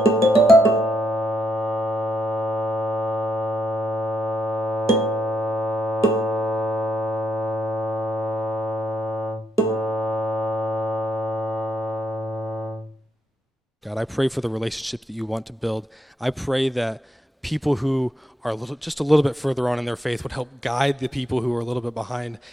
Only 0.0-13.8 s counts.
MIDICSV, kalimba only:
0, 0, Header, 1, 2, 480
1, 0, Start_track
1, 0, Tempo, 500000
1, 13258, End_track
2, 0, Start_track
2, 0, Title_t, "Kalimba"
2, 0, Program_c, 0, 108
2, 55, Note_on_c, 0, 69, 63
2, 212, Note_on_c, 0, 72, 56
2, 224, Note_off_c, 0, 69, 0
2, 340, Note_on_c, 0, 74, 61
2, 341, Note_off_c, 0, 72, 0
2, 476, Note_on_c, 0, 76, 61
2, 484, Note_off_c, 0, 74, 0
2, 627, Note_on_c, 0, 69, 57
2, 640, Note_off_c, 0, 76, 0
2, 3122, Note_off_c, 0, 69, 0
2, 4695, Note_on_c, 0, 71, 68
2, 5795, Note_on_c, 0, 69, 65
2, 5837, Note_off_c, 0, 71, 0
2, 8864, Note_off_c, 0, 69, 0
2, 9198, Note_on_c, 0, 69, 60
2, 12415, Note_off_c, 0, 69, 0
2, 13258, End_track
0, 0, End_of_file